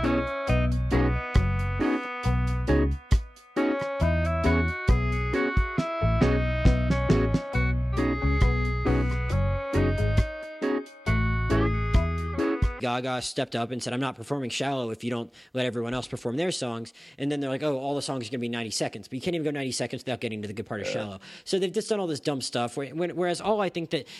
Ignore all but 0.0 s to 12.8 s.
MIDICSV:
0, 0, Header, 1, 8, 480
1, 0, Start_track
1, 0, Tempo, 882353
1, 260, Time_signature, 4, 2, 24, 8
1, 6962, End_track
2, 0, Start_track
2, 0, Title_t, "Clean electric guitar"
2, 0, Program_c, 0, 27
2, 18, Note_on_c, 0, 59, 90
2, 20, Note_on_c, 0, 64, 88
2, 23, Note_on_c, 0, 68, 101
2, 25, Note_on_c, 0, 73, 93
2, 97, Note_off_c, 0, 59, 0
2, 98, Note_off_c, 0, 64, 0
2, 100, Note_off_c, 0, 68, 0
2, 100, Note_off_c, 0, 73, 0
2, 498, Note_on_c, 0, 59, 82
2, 501, Note_on_c, 0, 63, 96
2, 503, Note_on_c, 0, 68, 98
2, 506, Note_on_c, 0, 73, 92
2, 577, Note_off_c, 0, 59, 0
2, 579, Note_off_c, 0, 63, 0
2, 579, Note_off_c, 0, 68, 0
2, 581, Note_off_c, 0, 73, 0
2, 979, Note_on_c, 0, 59, 89
2, 983, Note_on_c, 0, 63, 87
2, 985, Note_on_c, 0, 68, 99
2, 987, Note_on_c, 0, 73, 93
2, 1057, Note_off_c, 0, 59, 0
2, 1059, Note_off_c, 0, 63, 0
2, 1060, Note_off_c, 0, 68, 0
2, 1061, Note_off_c, 0, 73, 0
2, 1459, Note_on_c, 0, 59, 84
2, 1462, Note_on_c, 0, 63, 84
2, 1463, Note_on_c, 0, 68, 85
2, 1467, Note_on_c, 0, 73, 89
2, 1537, Note_off_c, 0, 59, 0
2, 1538, Note_off_c, 0, 63, 0
2, 1539, Note_off_c, 0, 68, 0
2, 1541, Note_off_c, 0, 73, 0
2, 1938, Note_on_c, 0, 59, 79
2, 1942, Note_on_c, 0, 63, 85
2, 1944, Note_on_c, 0, 68, 89
2, 1945, Note_on_c, 0, 73, 97
2, 2016, Note_off_c, 0, 59, 0
2, 2018, Note_off_c, 0, 63, 0
2, 2019, Note_off_c, 0, 68, 0
2, 2020, Note_off_c, 0, 73, 0
2, 2418, Note_on_c, 0, 59, 76
2, 2421, Note_on_c, 0, 66, 89
2, 2423, Note_on_c, 0, 68, 90
2, 2425, Note_on_c, 0, 73, 101
2, 2496, Note_off_c, 0, 59, 0
2, 2497, Note_off_c, 0, 66, 0
2, 2499, Note_off_c, 0, 68, 0
2, 2500, Note_off_c, 0, 73, 0
2, 2900, Note_on_c, 0, 59, 85
2, 2903, Note_on_c, 0, 66, 87
2, 2905, Note_on_c, 0, 68, 85
2, 2908, Note_on_c, 0, 73, 92
2, 2977, Note_off_c, 0, 59, 0
2, 2978, Note_off_c, 0, 66, 0
2, 2979, Note_off_c, 0, 68, 0
2, 2981, Note_off_c, 0, 73, 0
2, 3377, Note_on_c, 0, 59, 89
2, 3379, Note_on_c, 0, 66, 100
2, 3381, Note_on_c, 0, 68, 95
2, 3383, Note_on_c, 0, 73, 102
2, 3455, Note_off_c, 0, 59, 0
2, 3456, Note_off_c, 0, 66, 0
2, 3457, Note_off_c, 0, 68, 0
2, 3458, Note_off_c, 0, 73, 0
2, 3858, Note_on_c, 0, 59, 87
2, 3860, Note_on_c, 0, 66, 90
2, 3862, Note_on_c, 0, 68, 106
2, 3865, Note_on_c, 0, 73, 106
2, 3936, Note_off_c, 0, 59, 0
2, 3937, Note_off_c, 0, 66, 0
2, 3937, Note_off_c, 0, 68, 0
2, 3939, Note_off_c, 0, 73, 0
2, 4338, Note_on_c, 0, 59, 78
2, 4340, Note_on_c, 0, 63, 73
2, 4343, Note_on_c, 0, 68, 84
2, 4345, Note_on_c, 0, 73, 78
2, 4415, Note_off_c, 0, 59, 0
2, 4417, Note_off_c, 0, 63, 0
2, 4418, Note_off_c, 0, 68, 0
2, 4419, Note_off_c, 0, 73, 0
2, 4817, Note_on_c, 0, 59, 83
2, 4820, Note_on_c, 0, 63, 92
2, 4822, Note_on_c, 0, 68, 88
2, 4824, Note_on_c, 0, 73, 89
2, 4895, Note_off_c, 0, 59, 0
2, 4896, Note_off_c, 0, 63, 0
2, 4897, Note_off_c, 0, 68, 0
2, 4899, Note_off_c, 0, 73, 0
2, 5297, Note_on_c, 0, 59, 69
2, 5301, Note_on_c, 0, 63, 72
2, 5303, Note_on_c, 0, 68, 77
2, 5305, Note_on_c, 0, 73, 90
2, 5375, Note_off_c, 0, 59, 0
2, 5377, Note_off_c, 0, 63, 0
2, 5378, Note_off_c, 0, 68, 0
2, 5379, Note_off_c, 0, 73, 0
2, 5779, Note_on_c, 0, 59, 81
2, 5782, Note_on_c, 0, 63, 86
2, 5783, Note_on_c, 0, 68, 91
2, 5785, Note_on_c, 0, 73, 85
2, 5856, Note_off_c, 0, 59, 0
2, 5857, Note_off_c, 0, 63, 0
2, 5858, Note_off_c, 0, 68, 0
2, 5859, Note_off_c, 0, 73, 0
2, 6258, Note_on_c, 0, 59, 82
2, 6261, Note_on_c, 0, 64, 74
2, 6263, Note_on_c, 0, 68, 90
2, 6265, Note_on_c, 0, 73, 90
2, 6335, Note_off_c, 0, 59, 0
2, 6337, Note_off_c, 0, 64, 0
2, 6338, Note_off_c, 0, 68, 0
2, 6339, Note_off_c, 0, 73, 0
2, 6738, Note_on_c, 0, 59, 70
2, 6741, Note_on_c, 0, 64, 78
2, 6743, Note_on_c, 0, 68, 75
2, 6745, Note_on_c, 0, 73, 85
2, 6815, Note_off_c, 0, 59, 0
2, 6817, Note_off_c, 0, 64, 0
2, 6818, Note_off_c, 0, 68, 0
2, 6819, Note_off_c, 0, 73, 0
2, 6962, End_track
3, 0, Start_track
3, 0, Title_t, "Tine electric piano"
3, 0, Program_c, 1, 4
3, 18, Note_on_c, 1, 59, 91
3, 19, Note_on_c, 1, 61, 83
3, 21, Note_on_c, 1, 64, 83
3, 22, Note_on_c, 1, 68, 102
3, 97, Note_off_c, 1, 59, 0
3, 97, Note_off_c, 1, 61, 0
3, 98, Note_off_c, 1, 64, 0
3, 99, Note_off_c, 1, 68, 0
3, 498, Note_on_c, 1, 61, 89
3, 502, Note_on_c, 1, 63, 85
3, 502, Note_on_c, 1, 66, 82
3, 503, Note_on_c, 1, 68, 103
3, 576, Note_off_c, 1, 61, 0
3, 578, Note_off_c, 1, 63, 0
3, 578, Note_off_c, 1, 66, 0
3, 579, Note_off_c, 1, 68, 0
3, 976, Note_on_c, 1, 61, 91
3, 978, Note_on_c, 1, 68, 92
3, 979, Note_on_c, 1, 63, 84
3, 979, Note_on_c, 1, 66, 84
3, 1055, Note_off_c, 1, 61, 0
3, 1056, Note_off_c, 1, 68, 0
3, 1057, Note_off_c, 1, 63, 0
3, 1057, Note_off_c, 1, 66, 0
3, 1456, Note_on_c, 1, 61, 95
3, 1459, Note_on_c, 1, 63, 90
3, 1459, Note_on_c, 1, 66, 87
3, 1460, Note_on_c, 1, 68, 112
3, 1535, Note_off_c, 1, 61, 0
3, 1536, Note_off_c, 1, 66, 0
3, 1537, Note_off_c, 1, 63, 0
3, 1537, Note_off_c, 1, 68, 0
3, 1940, Note_on_c, 1, 61, 97
3, 1941, Note_on_c, 1, 63, 86
3, 1941, Note_on_c, 1, 66, 84
3, 1942, Note_on_c, 1, 68, 99
3, 2017, Note_off_c, 1, 61, 0
3, 2017, Note_off_c, 1, 63, 0
3, 2017, Note_off_c, 1, 66, 0
3, 2017, Note_off_c, 1, 68, 0
3, 2414, Note_on_c, 1, 59, 91
3, 2417, Note_on_c, 1, 61, 88
3, 2418, Note_on_c, 1, 66, 83
3, 2418, Note_on_c, 1, 68, 106
3, 2494, Note_off_c, 1, 59, 0
3, 2495, Note_off_c, 1, 61, 0
3, 2495, Note_off_c, 1, 68, 0
3, 2496, Note_off_c, 1, 66, 0
3, 2899, Note_on_c, 1, 59, 91
3, 2901, Note_on_c, 1, 61, 81
3, 2902, Note_on_c, 1, 66, 84
3, 2902, Note_on_c, 1, 68, 99
3, 2976, Note_off_c, 1, 59, 0
3, 2977, Note_off_c, 1, 61, 0
3, 2977, Note_off_c, 1, 66, 0
3, 2977, Note_off_c, 1, 68, 0
3, 3380, Note_on_c, 1, 59, 89
3, 3383, Note_on_c, 1, 61, 87
3, 3383, Note_on_c, 1, 66, 84
3, 3384, Note_on_c, 1, 68, 104
3, 3456, Note_off_c, 1, 59, 0
3, 3458, Note_off_c, 1, 61, 0
3, 3458, Note_off_c, 1, 66, 0
3, 3458, Note_off_c, 1, 68, 0
3, 3856, Note_on_c, 1, 61, 84
3, 3857, Note_on_c, 1, 59, 92
3, 3857, Note_on_c, 1, 66, 87
3, 3859, Note_on_c, 1, 68, 105
3, 3934, Note_off_c, 1, 59, 0
3, 3934, Note_off_c, 1, 61, 0
3, 3935, Note_off_c, 1, 66, 0
3, 3935, Note_off_c, 1, 68, 0
3, 4338, Note_on_c, 1, 61, 88
3, 4338, Note_on_c, 1, 63, 78
3, 4339, Note_on_c, 1, 68, 88
3, 4340, Note_on_c, 1, 66, 81
3, 4415, Note_off_c, 1, 61, 0
3, 4415, Note_off_c, 1, 63, 0
3, 4415, Note_off_c, 1, 68, 0
3, 4416, Note_off_c, 1, 66, 0
3, 4815, Note_on_c, 1, 61, 85
3, 4815, Note_on_c, 1, 63, 78
3, 4816, Note_on_c, 1, 66, 72
3, 4817, Note_on_c, 1, 68, 93
3, 4893, Note_off_c, 1, 63, 0
3, 4894, Note_off_c, 1, 61, 0
3, 4894, Note_off_c, 1, 66, 0
3, 4895, Note_off_c, 1, 68, 0
3, 5294, Note_on_c, 1, 61, 86
3, 5296, Note_on_c, 1, 63, 77
3, 5298, Note_on_c, 1, 66, 80
3, 5300, Note_on_c, 1, 68, 98
3, 5373, Note_off_c, 1, 61, 0
3, 5374, Note_off_c, 1, 63, 0
3, 5375, Note_off_c, 1, 66, 0
3, 5376, Note_off_c, 1, 68, 0
3, 5776, Note_on_c, 1, 61, 88
3, 5776, Note_on_c, 1, 63, 79
3, 5779, Note_on_c, 1, 66, 82
3, 5780, Note_on_c, 1, 68, 96
3, 5854, Note_off_c, 1, 61, 0
3, 5854, Note_off_c, 1, 63, 0
3, 5855, Note_off_c, 1, 66, 0
3, 5856, Note_off_c, 1, 68, 0
3, 6254, Note_on_c, 1, 59, 87
3, 6255, Note_on_c, 1, 61, 83
3, 6257, Note_on_c, 1, 64, 83
3, 6258, Note_on_c, 1, 68, 91
3, 6333, Note_off_c, 1, 59, 0
3, 6334, Note_off_c, 1, 61, 0
3, 6335, Note_off_c, 1, 64, 0
3, 6335, Note_off_c, 1, 68, 0
3, 6733, Note_on_c, 1, 59, 83
3, 6734, Note_on_c, 1, 61, 76
3, 6736, Note_on_c, 1, 64, 80
3, 6736, Note_on_c, 1, 68, 93
3, 6813, Note_off_c, 1, 59, 0
3, 6813, Note_off_c, 1, 61, 0
3, 6814, Note_off_c, 1, 64, 0
3, 6814, Note_off_c, 1, 68, 0
3, 6962, End_track
4, 0, Start_track
4, 0, Title_t, "Tenor saxophone"
4, 0, Program_c, 2, 66
4, 27, Note_on_c, 2, 61, 103
4, 264, Note_off_c, 2, 61, 0
4, 268, Note_on_c, 2, 63, 105
4, 355, Note_off_c, 2, 63, 0
4, 507, Note_on_c, 2, 59, 96
4, 961, Note_off_c, 2, 59, 0
4, 985, Note_on_c, 2, 59, 85
4, 1440, Note_off_c, 2, 59, 0
4, 1947, Note_on_c, 2, 61, 96
4, 2191, Note_on_c, 2, 63, 94
4, 2199, Note_off_c, 2, 61, 0
4, 2321, Note_on_c, 2, 64, 104
4, 2329, Note_off_c, 2, 63, 0
4, 2424, Note_off_c, 2, 64, 0
4, 2428, Note_on_c, 2, 66, 98
4, 2664, Note_on_c, 2, 68, 111
4, 2672, Note_off_c, 2, 66, 0
4, 2901, Note_off_c, 2, 68, 0
4, 2909, Note_on_c, 2, 66, 108
4, 3142, Note_on_c, 2, 64, 95
4, 3150, Note_off_c, 2, 66, 0
4, 3387, Note_on_c, 2, 63, 104
4, 3395, Note_off_c, 2, 64, 0
4, 3753, Note_off_c, 2, 63, 0
4, 3757, Note_on_c, 2, 61, 81
4, 4080, Note_off_c, 2, 61, 0
4, 4104, Note_on_c, 2, 66, 100
4, 4191, Note_off_c, 2, 66, 0
4, 4312, Note_on_c, 2, 67, 79
4, 4342, Note_on_c, 2, 68, 110
4, 4351, Note_off_c, 2, 67, 0
4, 4829, Note_on_c, 2, 59, 88
4, 4837, Note_off_c, 2, 68, 0
4, 5071, Note_on_c, 2, 61, 89
4, 5079, Note_off_c, 2, 59, 0
4, 5315, Note_on_c, 2, 63, 84
4, 5323, Note_off_c, 2, 61, 0
4, 5786, Note_off_c, 2, 63, 0
4, 6024, Note_on_c, 2, 66, 110
4, 6262, Note_on_c, 2, 68, 104
4, 6271, Note_off_c, 2, 66, 0
4, 6713, Note_on_c, 2, 61, 61
4, 6721, Note_off_c, 2, 68, 0
4, 6747, Note_on_c, 2, 59, 85
4, 6755, Note_off_c, 2, 61, 0
4, 6962, Note_off_c, 2, 59, 0
4, 6962, End_track
5, 0, Start_track
5, 0, Title_t, "Clean electric guitar"
5, 0, Program_c, 3, 27
5, 262, Note_on_c, 3, 59, 89
5, 405, Note_off_c, 3, 59, 0
5, 502, Note_on_c, 3, 59, 91
5, 580, Note_off_c, 3, 59, 0
5, 743, Note_on_c, 3, 54, 83
5, 886, Note_off_c, 3, 54, 0
5, 1224, Note_on_c, 3, 59, 78
5, 1366, Note_off_c, 3, 59, 0
5, 1465, Note_on_c, 3, 61, 78
5, 1542, Note_off_c, 3, 61, 0
5, 2183, Note_on_c, 3, 64, 83
5, 2325, Note_off_c, 3, 64, 0
5, 2422, Note_on_c, 3, 64, 97
5, 2500, Note_off_c, 3, 64, 0
5, 2660, Note_on_c, 3, 59, 82
5, 2803, Note_off_c, 3, 59, 0
5, 3273, Note_on_c, 3, 57, 73
5, 3337, Note_off_c, 3, 57, 0
5, 3379, Note_on_c, 3, 59, 72
5, 3522, Note_off_c, 3, 59, 0
5, 3618, Note_on_c, 3, 59, 82
5, 3762, Note_off_c, 3, 59, 0
5, 3860, Note_on_c, 3, 57, 85
5, 3938, Note_off_c, 3, 57, 0
5, 4099, Note_on_c, 3, 59, 80
5, 4242, Note_off_c, 3, 59, 0
5, 4472, Note_on_c, 3, 61, 65
5, 4536, Note_off_c, 3, 61, 0
5, 4582, Note_on_c, 3, 59, 82
5, 4725, Note_off_c, 3, 59, 0
5, 4822, Note_on_c, 3, 59, 72
5, 4965, Note_off_c, 3, 59, 0
5, 5060, Note_on_c, 3, 54, 70
5, 5138, Note_off_c, 3, 54, 0
5, 5300, Note_on_c, 3, 54, 78
5, 5378, Note_off_c, 3, 54, 0
5, 5430, Note_on_c, 3, 56, 72
5, 5495, Note_off_c, 3, 56, 0
5, 6020, Note_on_c, 3, 57, 88
5, 6163, Note_off_c, 3, 57, 0
5, 6261, Note_on_c, 3, 57, 71
5, 6404, Note_off_c, 3, 57, 0
5, 6500, Note_on_c, 3, 64, 70
5, 6643, Note_off_c, 3, 64, 0
5, 6962, End_track
6, 0, Start_track
6, 0, Title_t, "Fingered electric bass"
6, 0, Program_c, 4, 33
6, 0, Note_on_c, 4, 35, 88
6, 132, Note_off_c, 4, 35, 0
6, 268, Note_on_c, 4, 35, 108
6, 490, Note_off_c, 4, 35, 0
6, 507, Note_on_c, 4, 35, 101
6, 627, Note_off_c, 4, 35, 0
6, 742, Note_on_c, 4, 30, 100
6, 966, Note_off_c, 4, 30, 0
6, 1227, Note_on_c, 4, 35, 88
6, 1449, Note_off_c, 4, 35, 0
6, 1465, Note_on_c, 4, 37, 89
6, 1586, Note_off_c, 4, 37, 0
6, 2183, Note_on_c, 4, 40, 104
6, 2406, Note_off_c, 4, 40, 0
6, 2425, Note_on_c, 4, 40, 109
6, 2545, Note_off_c, 4, 40, 0
6, 2662, Note_on_c, 4, 35, 96
6, 2886, Note_off_c, 4, 35, 0
6, 3278, Note_on_c, 4, 33, 87
6, 3376, Note_off_c, 4, 33, 0
6, 3384, Note_on_c, 4, 35, 84
6, 3607, Note_off_c, 4, 35, 0
6, 3624, Note_on_c, 4, 35, 103
6, 3846, Note_off_c, 4, 35, 0
6, 3866, Note_on_c, 4, 33, 99
6, 3985, Note_off_c, 4, 33, 0
6, 4107, Note_on_c, 4, 35, 95
6, 4452, Note_off_c, 4, 35, 0
6, 4479, Note_on_c, 4, 37, 90
6, 4576, Note_off_c, 4, 37, 0
6, 4583, Note_on_c, 4, 35, 91
6, 4806, Note_off_c, 4, 35, 0
6, 4826, Note_on_c, 4, 35, 85
6, 5047, Note_off_c, 4, 35, 0
6, 5069, Note_on_c, 4, 30, 89
6, 5187, Note_off_c, 4, 30, 0
6, 5306, Note_on_c, 4, 30, 94
6, 5425, Note_off_c, 4, 30, 0
6, 5439, Note_on_c, 4, 32, 86
6, 5536, Note_off_c, 4, 32, 0
6, 6027, Note_on_c, 4, 33, 108
6, 6248, Note_off_c, 4, 33, 0
6, 6263, Note_on_c, 4, 33, 91
6, 6486, Note_off_c, 4, 33, 0
6, 6504, Note_on_c, 4, 40, 89
6, 6726, Note_off_c, 4, 40, 0
6, 6962, End_track
7, 0, Start_track
7, 0, Title_t, "Muted clean electric guitar strokes"
7, 1112, Note_on_c, 9, 29, 46
7, 1166, Note_off_c, 9, 29, 0
7, 3031, Note_on_c, 9, 29, 47
7, 3086, Note_off_c, 9, 29, 0
7, 5671, Note_on_c, 9, 29, 36
7, 5725, Note_off_c, 9, 29, 0
7, 6962, End_track
8, 0, Start_track
8, 0, Title_t, "Drums"
8, 21, Note_on_c, 9, 42, 76
8, 76, Note_off_c, 9, 42, 0
8, 148, Note_on_c, 9, 42, 35
8, 202, Note_off_c, 9, 42, 0
8, 257, Note_on_c, 9, 42, 79
8, 312, Note_off_c, 9, 42, 0
8, 390, Note_on_c, 9, 42, 50
8, 444, Note_off_c, 9, 42, 0
8, 493, Note_on_c, 9, 42, 84
8, 547, Note_off_c, 9, 42, 0
8, 731, Note_on_c, 9, 42, 74
8, 738, Note_on_c, 9, 36, 104
8, 738, Note_on_c, 9, 37, 108
8, 786, Note_off_c, 9, 42, 0
8, 792, Note_off_c, 9, 36, 0
8, 792, Note_off_c, 9, 37, 0
8, 866, Note_on_c, 9, 42, 60
8, 920, Note_off_c, 9, 42, 0
8, 981, Note_on_c, 9, 46, 56
8, 1036, Note_off_c, 9, 46, 0
8, 1106, Note_on_c, 9, 42, 38
8, 1160, Note_off_c, 9, 42, 0
8, 1214, Note_on_c, 9, 42, 81
8, 1269, Note_off_c, 9, 42, 0
8, 1345, Note_on_c, 9, 42, 61
8, 1399, Note_off_c, 9, 42, 0
8, 1454, Note_on_c, 9, 42, 71
8, 1508, Note_off_c, 9, 42, 0
8, 1585, Note_on_c, 9, 42, 33
8, 1639, Note_off_c, 9, 42, 0
8, 1692, Note_on_c, 9, 42, 91
8, 1697, Note_on_c, 9, 36, 99
8, 1698, Note_on_c, 9, 37, 109
8, 1746, Note_off_c, 9, 42, 0
8, 1752, Note_off_c, 9, 36, 0
8, 1753, Note_off_c, 9, 37, 0
8, 1830, Note_on_c, 9, 42, 52
8, 1884, Note_off_c, 9, 42, 0
8, 1939, Note_on_c, 9, 42, 80
8, 1994, Note_off_c, 9, 42, 0
8, 2065, Note_on_c, 9, 42, 38
8, 2074, Note_on_c, 9, 37, 66
8, 2119, Note_off_c, 9, 42, 0
8, 2129, Note_off_c, 9, 37, 0
8, 2175, Note_on_c, 9, 42, 77
8, 2229, Note_off_c, 9, 42, 0
8, 2310, Note_on_c, 9, 42, 52
8, 2365, Note_off_c, 9, 42, 0
8, 2413, Note_on_c, 9, 42, 84
8, 2468, Note_off_c, 9, 42, 0
8, 2546, Note_on_c, 9, 42, 39
8, 2600, Note_off_c, 9, 42, 0
8, 2652, Note_on_c, 9, 42, 81
8, 2658, Note_on_c, 9, 36, 110
8, 2659, Note_on_c, 9, 37, 109
8, 2707, Note_off_c, 9, 42, 0
8, 2713, Note_off_c, 9, 36, 0
8, 2713, Note_off_c, 9, 37, 0
8, 2787, Note_on_c, 9, 42, 65
8, 2841, Note_off_c, 9, 42, 0
8, 2902, Note_on_c, 9, 42, 83
8, 2957, Note_off_c, 9, 42, 0
8, 3029, Note_on_c, 9, 36, 68
8, 3030, Note_on_c, 9, 42, 34
8, 3084, Note_off_c, 9, 36, 0
8, 3085, Note_off_c, 9, 42, 0
8, 3145, Note_on_c, 9, 38, 61
8, 3199, Note_off_c, 9, 38, 0
8, 3381, Note_on_c, 9, 38, 77
8, 3436, Note_off_c, 9, 38, 0
8, 3619, Note_on_c, 9, 36, 96
8, 3624, Note_on_c, 9, 38, 89
8, 3673, Note_off_c, 9, 36, 0
8, 3678, Note_off_c, 9, 38, 0
8, 3754, Note_on_c, 9, 38, 81
8, 3809, Note_off_c, 9, 38, 0
8, 3862, Note_on_c, 9, 38, 107
8, 3916, Note_off_c, 9, 38, 0
8, 3994, Note_on_c, 9, 38, 95
8, 4049, Note_off_c, 9, 38, 0
8, 4098, Note_on_c, 9, 42, 74
8, 4152, Note_off_c, 9, 42, 0
8, 4334, Note_on_c, 9, 42, 83
8, 4389, Note_off_c, 9, 42, 0
8, 4573, Note_on_c, 9, 42, 75
8, 4578, Note_on_c, 9, 36, 102
8, 4579, Note_on_c, 9, 37, 100
8, 4627, Note_off_c, 9, 42, 0
8, 4633, Note_off_c, 9, 36, 0
8, 4633, Note_off_c, 9, 37, 0
8, 4705, Note_on_c, 9, 42, 60
8, 4759, Note_off_c, 9, 42, 0
8, 4821, Note_on_c, 9, 46, 59
8, 4876, Note_off_c, 9, 46, 0
8, 4948, Note_on_c, 9, 42, 49
8, 4957, Note_on_c, 9, 37, 62
8, 5003, Note_off_c, 9, 42, 0
8, 5011, Note_off_c, 9, 37, 0
8, 5056, Note_on_c, 9, 42, 81
8, 5110, Note_off_c, 9, 42, 0
8, 5296, Note_on_c, 9, 42, 68
8, 5350, Note_off_c, 9, 42, 0
8, 5427, Note_on_c, 9, 42, 54
8, 5482, Note_off_c, 9, 42, 0
8, 5533, Note_on_c, 9, 42, 90
8, 5538, Note_on_c, 9, 36, 100
8, 5540, Note_on_c, 9, 37, 105
8, 5588, Note_off_c, 9, 42, 0
8, 5592, Note_off_c, 9, 36, 0
8, 5594, Note_off_c, 9, 37, 0
8, 5672, Note_on_c, 9, 42, 43
8, 5727, Note_off_c, 9, 42, 0
8, 5779, Note_on_c, 9, 42, 71
8, 5833, Note_off_c, 9, 42, 0
8, 5909, Note_on_c, 9, 42, 52
8, 5963, Note_off_c, 9, 42, 0
8, 6018, Note_on_c, 9, 42, 75
8, 6073, Note_off_c, 9, 42, 0
8, 6256, Note_on_c, 9, 42, 81
8, 6311, Note_off_c, 9, 42, 0
8, 6493, Note_on_c, 9, 42, 74
8, 6498, Note_on_c, 9, 36, 104
8, 6500, Note_on_c, 9, 37, 104
8, 6548, Note_off_c, 9, 42, 0
8, 6552, Note_off_c, 9, 36, 0
8, 6554, Note_off_c, 9, 37, 0
8, 6626, Note_on_c, 9, 42, 61
8, 6680, Note_off_c, 9, 42, 0
8, 6739, Note_on_c, 9, 42, 83
8, 6793, Note_off_c, 9, 42, 0
8, 6866, Note_on_c, 9, 42, 49
8, 6867, Note_on_c, 9, 36, 64
8, 6874, Note_on_c, 9, 37, 65
8, 6920, Note_off_c, 9, 42, 0
8, 6921, Note_off_c, 9, 36, 0
8, 6929, Note_off_c, 9, 37, 0
8, 6962, End_track
0, 0, End_of_file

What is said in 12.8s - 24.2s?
Gaga stepped up and said, "I'm not performing "Shallow" if you don't let everyone else perform their songs." And then they're like, "Oh, all the songs are going to be 90 seconds, but you can't even go 90 seconds without getting to the good part of yeah. "Shallow." So they've just done all this dumb stuff. Whereas all I think that